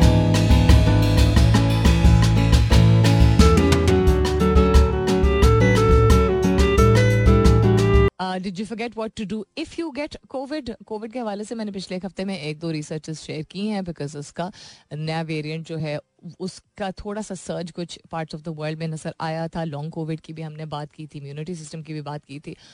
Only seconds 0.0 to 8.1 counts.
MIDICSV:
0, 0, Header, 1, 5, 480
1, 0, Start_track
1, 0, Key_signature, 2, "major"
1, 0, Tempo, 676437
1, 969, Time_signature, 4, 2, 24, 8
1, 5736, End_track
2, 0, Start_track
2, 0, Title_t, "Alto saxophone"
2, 0, Program_c, 0, 65
2, 2415, Note_on_c, 0, 69, 86
2, 2532, Note_on_c, 0, 67, 74
2, 2543, Note_off_c, 0, 69, 0
2, 2744, Note_off_c, 0, 67, 0
2, 2748, Note_on_c, 0, 66, 77
2, 3093, Note_off_c, 0, 66, 0
2, 3124, Note_on_c, 0, 69, 73
2, 3229, Note_off_c, 0, 69, 0
2, 3234, Note_on_c, 0, 69, 74
2, 3464, Note_off_c, 0, 69, 0
2, 3495, Note_on_c, 0, 66, 68
2, 3716, Note_on_c, 0, 67, 78
2, 3726, Note_off_c, 0, 66, 0
2, 3855, Note_on_c, 0, 69, 88
2, 3866, Note_off_c, 0, 67, 0
2, 3973, Note_off_c, 0, 69, 0
2, 3981, Note_on_c, 0, 71, 83
2, 4088, Note_off_c, 0, 71, 0
2, 4094, Note_on_c, 0, 69, 84
2, 4315, Note_off_c, 0, 69, 0
2, 4338, Note_on_c, 0, 69, 78
2, 4463, Note_on_c, 0, 66, 71
2, 4474, Note_off_c, 0, 69, 0
2, 4677, Note_on_c, 0, 67, 73
2, 4688, Note_off_c, 0, 66, 0
2, 4804, Note_off_c, 0, 67, 0
2, 4812, Note_on_c, 0, 69, 91
2, 4923, Note_off_c, 0, 69, 0
2, 4943, Note_on_c, 0, 71, 81
2, 5152, Note_off_c, 0, 71, 0
2, 5157, Note_on_c, 0, 69, 74
2, 5387, Note_off_c, 0, 69, 0
2, 5420, Note_on_c, 0, 66, 81
2, 5527, Note_on_c, 0, 67, 90
2, 5538, Note_off_c, 0, 66, 0
2, 5736, Note_off_c, 0, 67, 0
2, 5736, End_track
3, 0, Start_track
3, 0, Title_t, "Nylon-string guitar"
3, 0, Program_c, 1, 24
3, 0, Note_on_c, 1, 52, 69
3, 0, Note_on_c, 1, 59, 74
3, 0, Note_on_c, 1, 62, 80
3, 3, Note_on_c, 1, 44, 61
3, 323, Note_off_c, 1, 52, 0
3, 324, Note_off_c, 1, 59, 0
3, 325, Note_off_c, 1, 62, 0
3, 348, Note_on_c, 1, 52, 57
3, 351, Note_on_c, 1, 59, 62
3, 355, Note_on_c, 1, 62, 62
3, 462, Note_off_c, 1, 44, 0
3, 485, Note_on_c, 1, 44, 54
3, 560, Note_off_c, 1, 52, 0
3, 562, Note_off_c, 1, 59, 0
3, 564, Note_off_c, 1, 62, 0
3, 610, Note_on_c, 1, 52, 61
3, 612, Note_on_c, 1, 59, 59
3, 616, Note_on_c, 1, 62, 66
3, 932, Note_off_c, 1, 52, 0
3, 932, Note_off_c, 1, 59, 0
3, 934, Note_off_c, 1, 62, 0
3, 943, Note_off_c, 1, 44, 0
3, 965, Note_on_c, 1, 45, 57
3, 968, Note_on_c, 1, 52, 47
3, 968, Note_on_c, 1, 57, 51
3, 971, Note_on_c, 1, 61, 54
3, 1050, Note_off_c, 1, 52, 0
3, 1050, Note_off_c, 1, 57, 0
3, 1052, Note_off_c, 1, 61, 0
3, 1091, Note_on_c, 1, 52, 64
3, 1094, Note_on_c, 1, 57, 69
3, 1098, Note_on_c, 1, 61, 68
3, 1292, Note_off_c, 1, 52, 0
3, 1292, Note_off_c, 1, 57, 0
3, 1295, Note_off_c, 1, 61, 0
3, 1307, Note_on_c, 1, 52, 57
3, 1313, Note_on_c, 1, 57, 62
3, 1316, Note_on_c, 1, 61, 74
3, 1423, Note_off_c, 1, 45, 0
3, 1437, Note_off_c, 1, 52, 0
3, 1445, Note_on_c, 1, 52, 57
3, 1643, Note_off_c, 1, 57, 0
3, 1644, Note_off_c, 1, 61, 0
3, 1664, Note_off_c, 1, 52, 0
3, 1672, Note_on_c, 1, 52, 58
3, 1676, Note_on_c, 1, 57, 54
3, 1678, Note_on_c, 1, 61, 60
3, 1822, Note_off_c, 1, 52, 0
3, 1824, Note_off_c, 1, 57, 0
3, 1824, Note_off_c, 1, 61, 0
3, 1916, Note_on_c, 1, 45, 64
3, 1917, Note_on_c, 1, 52, 56
3, 1921, Note_on_c, 1, 57, 56
3, 1924, Note_on_c, 1, 61, 68
3, 2124, Note_off_c, 1, 52, 0
3, 2125, Note_off_c, 1, 57, 0
3, 2128, Note_off_c, 1, 61, 0
3, 2152, Note_on_c, 1, 52, 51
3, 2155, Note_on_c, 1, 57, 65
3, 2160, Note_on_c, 1, 61, 58
3, 2379, Note_off_c, 1, 45, 0
3, 2397, Note_off_c, 1, 52, 0
3, 2405, Note_on_c, 1, 52, 60
3, 2484, Note_off_c, 1, 57, 0
3, 2485, Note_off_c, 1, 61, 0
3, 2528, Note_off_c, 1, 52, 0
3, 2537, Note_on_c, 1, 52, 60
3, 2541, Note_on_c, 1, 57, 56
3, 2547, Note_on_c, 1, 61, 76
3, 2735, Note_off_c, 1, 52, 0
3, 2737, Note_off_c, 1, 57, 0
3, 2738, Note_off_c, 1, 61, 0
3, 2752, Note_on_c, 1, 54, 64
3, 2756, Note_on_c, 1, 57, 58
3, 2759, Note_on_c, 1, 61, 67
3, 2892, Note_on_c, 1, 50, 52
3, 2963, Note_off_c, 1, 54, 0
3, 2964, Note_off_c, 1, 57, 0
3, 2966, Note_off_c, 1, 61, 0
3, 3124, Note_on_c, 1, 54, 53
3, 3128, Note_on_c, 1, 57, 56
3, 3128, Note_on_c, 1, 61, 61
3, 3199, Note_off_c, 1, 54, 0
3, 3200, Note_off_c, 1, 57, 0
3, 3201, Note_off_c, 1, 61, 0
3, 3235, Note_on_c, 1, 54, 63
3, 3240, Note_on_c, 1, 57, 55
3, 3242, Note_on_c, 1, 61, 70
3, 3347, Note_off_c, 1, 50, 0
3, 3368, Note_on_c, 1, 45, 49
3, 3564, Note_off_c, 1, 54, 0
3, 3567, Note_off_c, 1, 57, 0
3, 3567, Note_off_c, 1, 61, 0
3, 3601, Note_on_c, 1, 54, 50
3, 3603, Note_on_c, 1, 57, 61
3, 3608, Note_on_c, 1, 61, 61
3, 3825, Note_off_c, 1, 45, 0
3, 3831, Note_off_c, 1, 54, 0
3, 3831, Note_off_c, 1, 57, 0
3, 3834, Note_off_c, 1, 61, 0
3, 3849, Note_on_c, 1, 50, 54
3, 3975, Note_on_c, 1, 54, 64
3, 3978, Note_on_c, 1, 57, 59
3, 3979, Note_on_c, 1, 61, 63
3, 4295, Note_off_c, 1, 54, 0
3, 4295, Note_off_c, 1, 57, 0
3, 4297, Note_off_c, 1, 61, 0
3, 4306, Note_off_c, 1, 50, 0
3, 4327, Note_on_c, 1, 45, 57
3, 4330, Note_on_c, 1, 54, 55
3, 4334, Note_on_c, 1, 57, 52
3, 4335, Note_on_c, 1, 61, 60
3, 4471, Note_off_c, 1, 54, 0
3, 4472, Note_off_c, 1, 57, 0
3, 4474, Note_off_c, 1, 61, 0
3, 4566, Note_on_c, 1, 54, 56
3, 4570, Note_on_c, 1, 57, 58
3, 4571, Note_on_c, 1, 61, 74
3, 4771, Note_off_c, 1, 54, 0
3, 4772, Note_off_c, 1, 57, 0
3, 4773, Note_off_c, 1, 61, 0
3, 4786, Note_off_c, 1, 45, 0
3, 4806, Note_on_c, 1, 45, 47
3, 4808, Note_on_c, 1, 55, 51
3, 4812, Note_on_c, 1, 62, 53
3, 4816, Note_on_c, 1, 64, 55
3, 5132, Note_off_c, 1, 55, 0
3, 5133, Note_off_c, 1, 62, 0
3, 5133, Note_off_c, 1, 64, 0
3, 5155, Note_on_c, 1, 55, 60
3, 5159, Note_on_c, 1, 62, 62
3, 5162, Note_on_c, 1, 64, 63
3, 5265, Note_off_c, 1, 45, 0
3, 5287, Note_on_c, 1, 52, 48
3, 5366, Note_off_c, 1, 55, 0
3, 5366, Note_off_c, 1, 62, 0
3, 5369, Note_off_c, 1, 64, 0
3, 5410, Note_on_c, 1, 55, 60
3, 5412, Note_on_c, 1, 62, 52
3, 5419, Note_on_c, 1, 64, 58
3, 5733, Note_off_c, 1, 55, 0
3, 5735, Note_off_c, 1, 62, 0
3, 5736, Note_off_c, 1, 52, 0
3, 5736, Note_off_c, 1, 64, 0
3, 5736, End_track
4, 0, Start_track
4, 0, Title_t, "Upright bass"
4, 0, Program_c, 2, 32
4, 10, Note_on_c, 2, 32, 105
4, 418, Note_off_c, 2, 32, 0
4, 491, Note_on_c, 2, 32, 99
4, 970, Note_off_c, 2, 32, 0
4, 970, Note_on_c, 2, 33, 94
4, 1377, Note_off_c, 2, 33, 0
4, 1451, Note_on_c, 2, 33, 88
4, 1858, Note_off_c, 2, 33, 0
4, 1929, Note_on_c, 2, 33, 97
4, 2337, Note_off_c, 2, 33, 0
4, 2408, Note_on_c, 2, 40, 99
4, 2817, Note_off_c, 2, 40, 0
4, 2887, Note_on_c, 2, 38, 83
4, 3296, Note_off_c, 2, 38, 0
4, 3367, Note_on_c, 2, 38, 94
4, 3776, Note_off_c, 2, 38, 0
4, 3849, Note_on_c, 2, 33, 87
4, 4156, Note_off_c, 2, 33, 0
4, 4177, Note_on_c, 2, 33, 84
4, 4293, Note_off_c, 2, 33, 0
4, 4329, Note_on_c, 2, 38, 86
4, 4738, Note_off_c, 2, 38, 0
4, 4809, Note_on_c, 2, 33, 87
4, 5218, Note_off_c, 2, 33, 0
4, 5289, Note_on_c, 2, 33, 90
4, 5698, Note_off_c, 2, 33, 0
4, 5736, End_track
5, 0, Start_track
5, 0, Title_t, "Drums"
5, 11, Note_on_c, 9, 36, 67
5, 13, Note_on_c, 9, 37, 65
5, 13, Note_on_c, 9, 51, 48
5, 82, Note_off_c, 9, 36, 0
5, 84, Note_off_c, 9, 37, 0
5, 84, Note_off_c, 9, 51, 0
5, 242, Note_on_c, 9, 37, 72
5, 242, Note_on_c, 9, 51, 55
5, 313, Note_off_c, 9, 37, 0
5, 313, Note_off_c, 9, 51, 0
5, 355, Note_on_c, 9, 36, 72
5, 357, Note_on_c, 9, 51, 54
5, 426, Note_off_c, 9, 36, 0
5, 428, Note_off_c, 9, 51, 0
5, 490, Note_on_c, 9, 36, 105
5, 490, Note_on_c, 9, 37, 76
5, 490, Note_on_c, 9, 51, 59
5, 561, Note_off_c, 9, 36, 0
5, 561, Note_off_c, 9, 37, 0
5, 561, Note_off_c, 9, 51, 0
5, 723, Note_on_c, 9, 51, 57
5, 794, Note_off_c, 9, 51, 0
5, 833, Note_on_c, 9, 36, 63
5, 833, Note_on_c, 9, 37, 59
5, 833, Note_on_c, 9, 51, 51
5, 903, Note_off_c, 9, 37, 0
5, 903, Note_off_c, 9, 51, 0
5, 904, Note_off_c, 9, 36, 0
5, 968, Note_on_c, 9, 37, 72
5, 968, Note_on_c, 9, 51, 54
5, 970, Note_on_c, 9, 36, 77
5, 1039, Note_off_c, 9, 37, 0
5, 1039, Note_off_c, 9, 51, 0
5, 1041, Note_off_c, 9, 36, 0
5, 1094, Note_on_c, 9, 37, 71
5, 1165, Note_off_c, 9, 37, 0
5, 1202, Note_on_c, 9, 51, 48
5, 1273, Note_off_c, 9, 51, 0
5, 1312, Note_on_c, 9, 37, 78
5, 1312, Note_on_c, 9, 51, 57
5, 1313, Note_on_c, 9, 36, 76
5, 1383, Note_off_c, 9, 37, 0
5, 1383, Note_off_c, 9, 51, 0
5, 1384, Note_off_c, 9, 36, 0
5, 1449, Note_on_c, 9, 51, 50
5, 1450, Note_on_c, 9, 36, 81
5, 1520, Note_off_c, 9, 51, 0
5, 1521, Note_off_c, 9, 36, 0
5, 1578, Note_on_c, 9, 37, 71
5, 1649, Note_off_c, 9, 37, 0
5, 1681, Note_on_c, 9, 51, 41
5, 1752, Note_off_c, 9, 51, 0
5, 1792, Note_on_c, 9, 37, 64
5, 1792, Note_on_c, 9, 51, 44
5, 1793, Note_on_c, 9, 36, 64
5, 1863, Note_off_c, 9, 37, 0
5, 1863, Note_off_c, 9, 51, 0
5, 1864, Note_off_c, 9, 36, 0
5, 1929, Note_on_c, 9, 36, 60
5, 1930, Note_on_c, 9, 37, 69
5, 1930, Note_on_c, 9, 51, 50
5, 2000, Note_off_c, 9, 36, 0
5, 2001, Note_off_c, 9, 37, 0
5, 2001, Note_off_c, 9, 51, 0
5, 2160, Note_on_c, 9, 37, 65
5, 2160, Note_on_c, 9, 51, 51
5, 2231, Note_off_c, 9, 37, 0
5, 2231, Note_off_c, 9, 51, 0
5, 2271, Note_on_c, 9, 51, 45
5, 2272, Note_on_c, 9, 36, 67
5, 2342, Note_off_c, 9, 51, 0
5, 2343, Note_off_c, 9, 36, 0
5, 2406, Note_on_c, 9, 38, 54
5, 2408, Note_on_c, 9, 36, 103
5, 2477, Note_off_c, 9, 38, 0
5, 2479, Note_off_c, 9, 36, 0
5, 2534, Note_on_c, 9, 48, 55
5, 2605, Note_off_c, 9, 48, 0
5, 2639, Note_on_c, 9, 45, 72
5, 2709, Note_off_c, 9, 45, 0
5, 2750, Note_on_c, 9, 43, 61
5, 2821, Note_off_c, 9, 43, 0
5, 2886, Note_on_c, 9, 42, 62
5, 2888, Note_on_c, 9, 36, 72
5, 2957, Note_off_c, 9, 42, 0
5, 2959, Note_off_c, 9, 36, 0
5, 3014, Note_on_c, 9, 37, 70
5, 3014, Note_on_c, 9, 42, 32
5, 3085, Note_off_c, 9, 37, 0
5, 3085, Note_off_c, 9, 42, 0
5, 3119, Note_on_c, 9, 42, 48
5, 3190, Note_off_c, 9, 42, 0
5, 3230, Note_on_c, 9, 42, 30
5, 3231, Note_on_c, 9, 36, 69
5, 3301, Note_off_c, 9, 42, 0
5, 3302, Note_off_c, 9, 36, 0
5, 3364, Note_on_c, 9, 37, 61
5, 3364, Note_on_c, 9, 42, 60
5, 3368, Note_on_c, 9, 36, 82
5, 3435, Note_off_c, 9, 37, 0
5, 3435, Note_off_c, 9, 42, 0
5, 3439, Note_off_c, 9, 36, 0
5, 3599, Note_on_c, 9, 37, 54
5, 3599, Note_on_c, 9, 42, 40
5, 3670, Note_off_c, 9, 37, 0
5, 3670, Note_off_c, 9, 42, 0
5, 3710, Note_on_c, 9, 42, 29
5, 3711, Note_on_c, 9, 36, 62
5, 3781, Note_off_c, 9, 42, 0
5, 3782, Note_off_c, 9, 36, 0
5, 3847, Note_on_c, 9, 37, 63
5, 3847, Note_on_c, 9, 42, 65
5, 3849, Note_on_c, 9, 36, 67
5, 3918, Note_off_c, 9, 37, 0
5, 3918, Note_off_c, 9, 42, 0
5, 3920, Note_off_c, 9, 36, 0
5, 4081, Note_on_c, 9, 37, 66
5, 4081, Note_on_c, 9, 42, 52
5, 4152, Note_off_c, 9, 37, 0
5, 4152, Note_off_c, 9, 42, 0
5, 4193, Note_on_c, 9, 36, 73
5, 4193, Note_on_c, 9, 42, 34
5, 4264, Note_off_c, 9, 36, 0
5, 4264, Note_off_c, 9, 42, 0
5, 4327, Note_on_c, 9, 37, 75
5, 4327, Note_on_c, 9, 42, 73
5, 4329, Note_on_c, 9, 36, 98
5, 4398, Note_off_c, 9, 37, 0
5, 4398, Note_off_c, 9, 42, 0
5, 4400, Note_off_c, 9, 36, 0
5, 4560, Note_on_c, 9, 42, 52
5, 4630, Note_off_c, 9, 42, 0
5, 4670, Note_on_c, 9, 37, 57
5, 4672, Note_on_c, 9, 36, 57
5, 4741, Note_off_c, 9, 37, 0
5, 4743, Note_off_c, 9, 36, 0
5, 4807, Note_on_c, 9, 42, 70
5, 4809, Note_on_c, 9, 36, 64
5, 4878, Note_off_c, 9, 42, 0
5, 4880, Note_off_c, 9, 36, 0
5, 4933, Note_on_c, 9, 37, 68
5, 5004, Note_off_c, 9, 37, 0
5, 5038, Note_on_c, 9, 42, 45
5, 5109, Note_off_c, 9, 42, 0
5, 5148, Note_on_c, 9, 42, 35
5, 5152, Note_on_c, 9, 36, 73
5, 5219, Note_off_c, 9, 42, 0
5, 5223, Note_off_c, 9, 36, 0
5, 5284, Note_on_c, 9, 37, 54
5, 5284, Note_on_c, 9, 42, 52
5, 5288, Note_on_c, 9, 36, 73
5, 5355, Note_off_c, 9, 37, 0
5, 5355, Note_off_c, 9, 42, 0
5, 5359, Note_off_c, 9, 36, 0
5, 5413, Note_on_c, 9, 42, 30
5, 5484, Note_off_c, 9, 42, 0
5, 5517, Note_on_c, 9, 37, 52
5, 5517, Note_on_c, 9, 42, 43
5, 5588, Note_off_c, 9, 37, 0
5, 5588, Note_off_c, 9, 42, 0
5, 5630, Note_on_c, 9, 42, 27
5, 5633, Note_on_c, 9, 36, 65
5, 5701, Note_off_c, 9, 42, 0
5, 5704, Note_off_c, 9, 36, 0
5, 5736, End_track
0, 0, End_of_file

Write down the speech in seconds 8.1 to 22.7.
Did you forget what to do if you get COVID COVID के हवाले से मैंने पिछले एक हफ़्ते में एक दो रिसर्चेस शेयर की हैं बिकॉज़ उसका नया वेरिएंट जो है, उसका थोड़ा सा सर्च कुछ पार्ट्स ऑफ़ द वर्ल्ड में नज़र आया था। लॉन्ग कोविड की भी हमने बात की थी इम्यूनिटी सिस्टम की भी बात की थी।